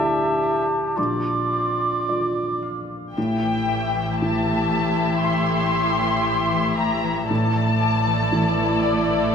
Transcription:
Already playing: D2 D3 F3 A3 E4 G4 D5 E5 A5
0.43 E4
0.96 A#1 A#2 F4 D5 D6
1.53 C4
2.07 F4 D5
2.62 F4
3.15 A1 A2 A3 E4 G4 E5 G5
3.43 E3
3.68 E5
3.95 E3
4.20 E3 G4 A5
4.47 E3
4.72 E5
4.97 E3
5.21 A2 C6
5.50 A3
5.75 E5
6.00 E3
6.27 G4
6.52 E3
6.77 E5 A#5
7.03 E3
7.29 A1 A2 A3 E4 A4 D5 A5
7.54 E3
7.79 D5
8.06 E3
8.32 E3 E4
8.58 E3
8.84 D5
9.09 E3

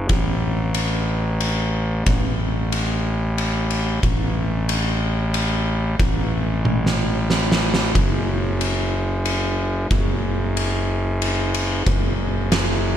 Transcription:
0.09 A1, kick, ride
0.74 ride
1.41 ride
2.06 A1, kick, ride
2.72 ride
3.38 ride
3.70 ride
4.03 A1, kick, ride
4.69 ride
5.34 ride
5.99 A1, kick, ride
6.65 high tom
6.86 snare
7.30 snare
7.52 snare
7.74 snare
7.95 F#1, kick, ride
8.61 ride
9.25 ride
9.90 F#1, kick, ride
10.57 ride
11.22 ride
11.54 ride
11.86 F#1, kick, ride
12.52 snare, ride

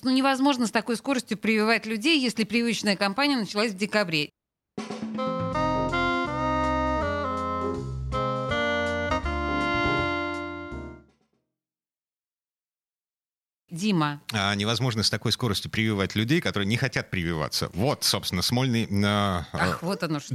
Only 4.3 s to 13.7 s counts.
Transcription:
4.78 snare
4.90 snare
5.02 high tom
5.14 C4, high tom
5.27 mid tom
5.40 floor tom
5.51 F1 C4 D#4, open hi-hat
5.75 D#3 G#3 D4 F4
5.89 C4 F4, closed hi-hat
6.12 muted upright bass stroke, open hi-hat
6.25 C2 C4 D#4, open hi-hat
6.63 cross-stick, closed hi-hat
6.87 open hi-hat
7.00 F2 G#3 D4, open hi-hat
7.24 G#3 C4
7.37 closed hi-hat
7.61 G3 C4 F4 G#4, open hi-hat
7.74 C2, open hi-hat
8.12 C3 G#3 C4, cross-stick, closed hi-hat
8.36 open hi-hat
8.48 F2 A#3 D4, open hi-hat
8.86 closed hi-hat
9.09 C4 D#4, kick, open hi-hat
9.23 D2 D4 F4, open hi-hat
9.48 D3 G3 C4 F4
9.60 cross-stick, closed hi-hat
9.73 A#2
9.83 C3 D#3 G#3 D4 G4, open hi-hat
9.97 F2, open hi-hat
10.34 closed hi-hat
10.71 D2 C3 F3 A#3 D#4, open hi-hat
11.08 snare
11.21 snare
11.33 C3 F3 A#3 D#4, snare

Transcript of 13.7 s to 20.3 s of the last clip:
Дима. А, невозможно с такой скоростью прививать людей, которые не хотят прививаться. Вот, собственно, Смольный... Э, Ах, вот оно что.